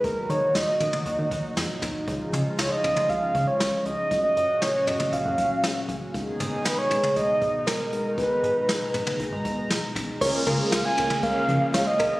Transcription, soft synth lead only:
\new Staff \with { instrumentName = "Soft synth lead" } { \time 4/4 \key aes \dorian \tempo 4 = 118 bes'8 des''8 ees''2 r4 | r4 des''16 ees''8. f''8. des''8. ees''8~ | ees''16 ees''8. des''8 ees''8 f''4. r8 | r4 ces''16 des''8. ees''4 bes'4 |
ces''2. r4 | \key des \major r4 f''16 aes''8. f''4 f''16 ees''8. | }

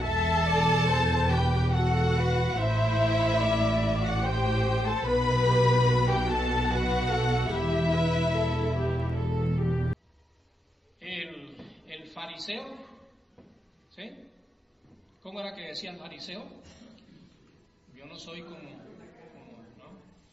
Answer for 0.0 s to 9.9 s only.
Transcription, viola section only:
\new Staff \with { instrumentName = "Viola section" } { \time 3/4 \key e \minor \tempo 4 = 72 e''8 d''8 c''8 b'8 a'8 b'8 | c''4 d''4 c''4 | b'8 g'8 fis'4 b'8 a'8 | g'8 b'8 a'8 g'8 a'8 g'8 | }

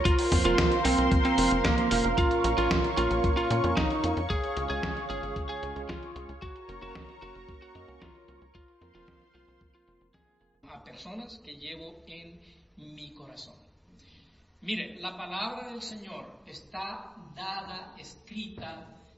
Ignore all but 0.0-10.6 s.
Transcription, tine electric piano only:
\new Staff \with { instrumentName = "Tine electric piano" } { \time 4/4 \key f \phrygian \tempo 4 = 113 r8 <f bes c' f' bes'>16 <f bes c' f' bes'>8 r16 <f bes c' f' bes'>4 <f bes c' f' bes'>8. <f bes c' f' c''>16 <bes, bes des' f' bes'>8~ | <bes, bes des' f' bes'>8 <bes, bes des' f' bes'>16 <bes, bes des' f' bes'>8 r16 <bes, bes des' f' bes'>4 <bes, bes des' f' des''>16 <bes, bes des' f' bes'>16 r8 <bes des' f' bes'>16 r16 | r8 <des aes des' f' aes'>16 <des aes des' f' aes'>8 r16 <des aes des' f' aes'>4 <des aes des' f' des''>16 <des aes des' f' aes'>16 r8 <aes des' f' aes'>16 r16 | r8 <bes des' ges' bes'>16 <bes des' ges' bes'>8 r16 <bes des' ges' bes'>4 <bes des' ges' ees''>16 <bes des' ges' bes'>16 r8 <f bes des' ges' bes'>16 r16 |
r8 <f bes c' f' bes'>16 <f bes c' f' bes'>8 r16 <f bes c' f' bes'>4 <f bes c' f' bes'>8. <f bes c' f' c''>16 <f bes c' f' bes'>8 | }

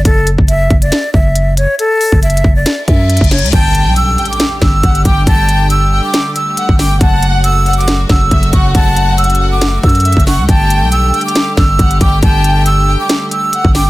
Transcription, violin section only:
\new Staff \with { instrumentName = "Violin section" } { \time 4/4 \key g \lydian \tempo 4 = 138 r1 | r1 | g''4. g''8 r4 fis''8 g''8 | g''4. g''8 r4 fis''8 g''8 |
fis''4. fis''8 r4 e''8 fis''8 | fis''4. fis''8 r4 e''8 fis''8 | g''4. g''8 r4 fis''8 g''8 | g''4. g''8 r4 fis''8 g''8 | }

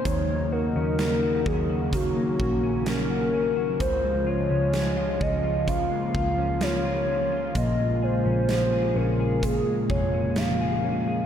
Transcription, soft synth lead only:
\new Staff \with { instrumentName = "Soft synth lead" } { \time 4/4 \key des \major \tempo 4 = 64 des''8 bes'4 aes'8 ges'4 bes'4 | c''8 des''4 ees''8 f''4 des''4 | ees''8 c''4 bes'8 aes'8 des''8 f''4 | }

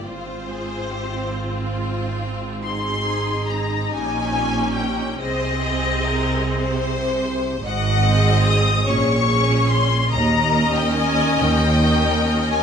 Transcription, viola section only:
\new Staff \with { instrumentName = "Viola section" } { \time 6/8 \key aes \major \tempo 4. = 47 << { f'2. | aes'4. g'4. | aes'2. | r8 aes'4 aes'8 aes'4 |
r8 bes'4. bes'4 | } \\ { c'2.~ | c'4. des'4. | c'2. | r8 c'4 des'8 des'4 |
r8 des'4. des'4 | } >> }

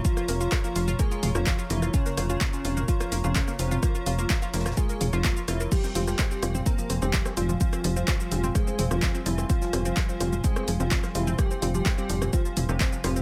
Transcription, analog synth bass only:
\new Staff \with { instrumentName = "Analog synth bass" } { \clef bass \time 4/4 \key f \minor \tempo 4 = 127 r8 f,,8 r8 f,,8 r8 f,,16 f,,8 r16 f,,8 | r8 f,,8 r8 f,,8 r8 f,,16 f,,8 r16 f,,8 | r8 f,,8 r8 f,,8 r8 f,,16 f,,8 r16 f,,8 | r8 f,,8 r8 f,,8 r8 f,,16 f,,8 r16 f,,8 |
r8 f,,8 r8 f,,8 r8 f,,16 f,,8 r16 f,,8 | r8 f,,8 r8 f,,8 r8 f,,16 f,,8 r16 f,,8 | r8 f,,8 r8 f,,8 r8 f,,16 f,,8 r16 f,,8 | }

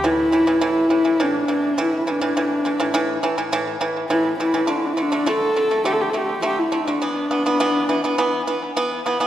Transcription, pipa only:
\new Staff \with { instrumentName = "Pipa" } { \clef bass \time 4/4 \tempo 4 = 103 <a, e>8 <a, e>16 <a, e>16 <a, e>8 <a, e>16 <a, e>16 <a, e>8 <a, e>8 <a, e>8 <a, e>16 <a, e>16 | <a, e>8 <a, e>16 <a, e>16 <a, e>8 <a, e>16 <a, e>16 <a, e>8 <a, e>8 <a, e>8 <a, e>16 <a, e>16 | <d a>8 <d a>16 <d a>16 <d a>8 <d a>16 <d a>16 <d a>8 <d a>8 <d a>8 <d a>16 <d a>16 | <e b>8 <e b>16 <e b>16 <e b>8 <e b>16 <e b>16 <e b>8 <e b>8 <e b>8 <e b>16 <e b>16 | }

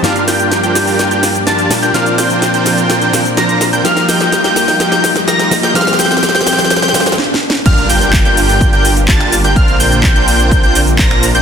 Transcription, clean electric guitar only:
\new Staff \with { instrumentName = "Clean electric guitar" } { \clef bass \time 4/4 \key g \minor \tempo 4 = 126 <g, f g bes d'>2.~ <g, f g bes d'>8 <bes, f g bes d'>8 | <bes, f bes c' d'>2~ <bes, f bes c' d'>8 <bes, f bes c' d'>4. | <f g bes ees'>2.~ <f g bes ees'>8 <f g bes ees'>8 | <f g c' f'>2~ <f g c' f'>8 <f g c' f'>8 r4 |
r1 | r1 | }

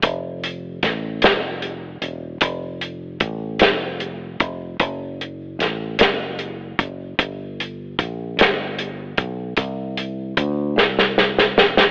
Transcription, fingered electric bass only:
\new Staff \with { instrumentName = "Fingered electric bass" } { \clef bass \time 6/8 \key f \major \tempo 4. = 50 f,,4 a,,8 f,,4 e,,8 | f,,4 a,,8 f,,4 f,,8 | ges,,4 a,,8 ges,,4 ges,,8 | g,,4 bes,,8 g,,4 b,,8 |
c,4 d,8 c,4 e,,8 | }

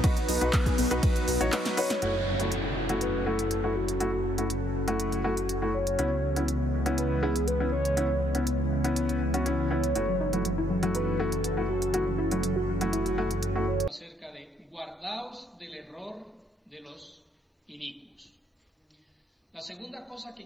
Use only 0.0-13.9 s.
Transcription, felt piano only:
\new Staff \with { instrumentName = "Felt piano" } { \time 4/4 \key fis \dorian \tempo 4 = 121 <dis' fis' b'>16 r8 <dis' fis' b'>16 r8. <dis' fis' b'>8. r16 <dis' fis' cis''>16 <dis' fis' b'>8 <dis' fis' b'>16 r16 | <a e' fis'>16 r8 <a e' fis'>16 r8. <a e' fis'>8. <a e' fis'>16 r8 <a e' fis'>16 r8 | <a e' fis'>16 r8 <a e' fis'>16 r8. <a e' fis'>8. <a e' fis'>16 r8 <a e' fis'>16 r8 | <b cis' e'>16 r8 <b cis' e'>16 r8. <b cis' e'>8. <b cis' e'>16 r8 <b cis' e'>16 r8 |
<b cis' e'>16 r8 <b cis' e'>16 r8. <b cis' e'>8. r16 <b cis' fis'>16 <b cis' e'>8 <b cis' e'>16 r16 | <a e' fis'>16 r8 <a e' fis'>16 r8. <a e' fis'>8. <a e' fis'>16 r8 <a e' fis'>16 r8 | <a e' fis'>16 r8 <a e' fis'>16 r8. <a e' fis'>8. <a e' fis'>16 r8 <a e' fis'>16 r8 | }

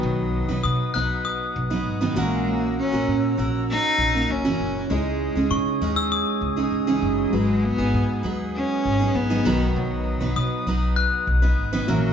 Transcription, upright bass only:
\new Staff \with { instrumentName = "Upright bass" } { \clef bass \time 4/4 \key gis \minor \tempo 4 = 99 b,,8. b,,16 b,8 b,,8. r16 b,,8 gis,,8 ais,,8~ | ais,,8. ais,,16 ais,8 ais,,8. r16 ais,,8 fis,,8 fis,,8 | cis,8. cis,16 cis8 dis,8. r16 cis,8 cis,8 fis,,8 | gis,,8. gis,,16 gis,8 dis,8. r16 gis,,8 gis,,8 b,,8 |
b,,8. b,,16 b,8 b,,8. r16 b,,8 gis,,8 ais,,8 | }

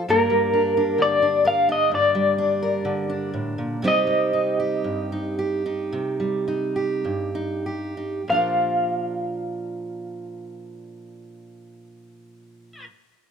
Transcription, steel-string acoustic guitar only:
\new Staff \with { instrumentName = "Steel-string acoustic guitar" } { \time 4/4 \key bes \major \tempo 4 = 54 << { <g bes d'>8 d'16 d'8 d'16 bes'16 d'8. d'16 bes'8 d'8. | <g c' ees' g'>8 ees'16 g'8 ees'16 g'16 ees'8. ees'16 g'8 ees'16 g'16 ees'16 | <f d' f' bes'>1 | } \\ { g,16 g8. d4 g,16 g8. d8 a,16 bes,16 | c16 g8. g,4 c16 g8. g,4 | bes,1 | } >> }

